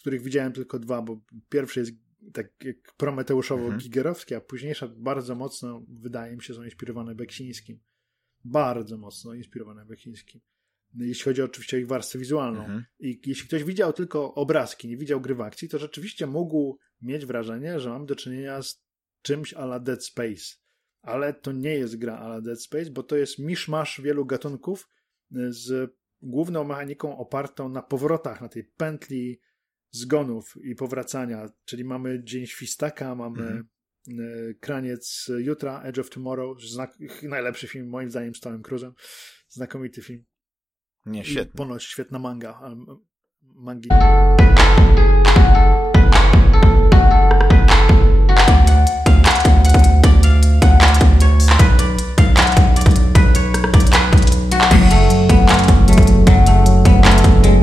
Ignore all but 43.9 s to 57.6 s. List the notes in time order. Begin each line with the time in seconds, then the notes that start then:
Already playing: F#1 F#4 B4 C#5
44.00 A4
44.39 F#1 B4, kick
44.58 A4, clap
44.78 F#1, kick
44.97 G#4
45.26 clap
45.36 F#1 F#4, kick
45.55 A4
45.94 F#1 B4, kick
46.14 C#5, clap
46.33 F#1, kick
46.53 A4
46.63 F#1, kick
46.92 F#1 F#4, kick
47.11 A4
47.31 cross-stick
47.41 cross-stick
47.50 F#1 B4, kick
47.69 A4, clap
47.89 F#1, kick
48.29 F#4
48.38 clap
48.48 D2 D5, kick, closed hi-hat
48.67 F#5, closed hi-hat
48.87 closed hi-hat
49.06 D2 F5, kick, closed hi-hat
49.26 F#5, clap, closed hi-hat
49.31 closed hi-hat
49.35 closed hi-hat
49.40 closed hi-hat
49.45 D2, kick, closed hi-hat
49.65 F#5, closed hi-hat
49.69 closed hi-hat
49.74 D2, kick, closed hi-hat
49.79 closed hi-hat
49.84 closed hi-hat
50.04 D2 D5, kick, closed hi-hat
50.23 F5, closed hi-hat
50.43 closed hi-hat
50.62 D2 F#5, kick, closed hi-hat
50.81 D5, clap, closed hi-hat
50.88 closed hi-hat
50.94 closed hi-hat
51.01 D2, kick, closed hi-hat
51.20 C#5, closed hi-hat
51.40 open hi-hat
51.50 clap
51.59 B1 B4, kick, closed hi-hat
51.79 D5, closed hi-hat
51.99 closed hi-hat
52.18 B1 F5, kick, closed hi-hat
52.37 F#5, clap, closed hi-hat
52.42 closed hi-hat
52.47 closed hi-hat
52.52 closed hi-hat
52.57 B1, kick, closed hi-hat
52.76 D5, closed hi-hat
52.81 closed hi-hat
52.86 B1, kick, closed hi-hat
52.91 closed hi-hat
52.96 closed hi-hat
53.15 B1 B4, kick, closed hi-hat
53.35 C#5, closed hi-hat
53.54 cross-stick, closed hi-hat
53.64 cross-stick
53.74 B1 D5, kick, closed hi-hat
53.80 closed hi-hat
53.87 closed hi-hat
53.93 B4, clap, closed hi-hat
54.13 B1, kick, closed hi-hat
54.18 closed hi-hat
54.22 closed hi-hat
54.27 closed hi-hat
54.32 closed hi-hat
54.52 F#4, closed hi-hat
54.61 clap
54.71 F#1 C#2 F#2 A2 F#3, kick, closed hi-hat, crash
54.90 C#3 A3, closed hi-hat
55.10 F#3, closed hi-hat
55.29 F#1 A3 B3, kick, closed hi-hat
55.48 C#4, clap, closed hi-hat
55.54 closed hi-hat
55.59 closed hi-hat
55.64 closed hi-hat
55.68 F#1, kick, closed hi-hat
55.88 F#3 A3, closed hi-hat
55.93 closed hi-hat
55.98 F#1, kick, closed hi-hat
56.03 closed hi-hat
56.07 C#3, closed hi-hat
56.27 F#1 F#2 F#3, kick, closed hi-hat
56.46 C#3 A3, closed hi-hat
56.66 F#3, closed hi-hat
56.85 F#1 A3 B3, kick, closed hi-hat
57.05 A3 C#4, clap, closed hi-hat
57.11 closed hi-hat
57.18 closed hi-hat
57.24 F#1, kick, closed hi-hat
57.43 F#3 G#3, closed hi-hat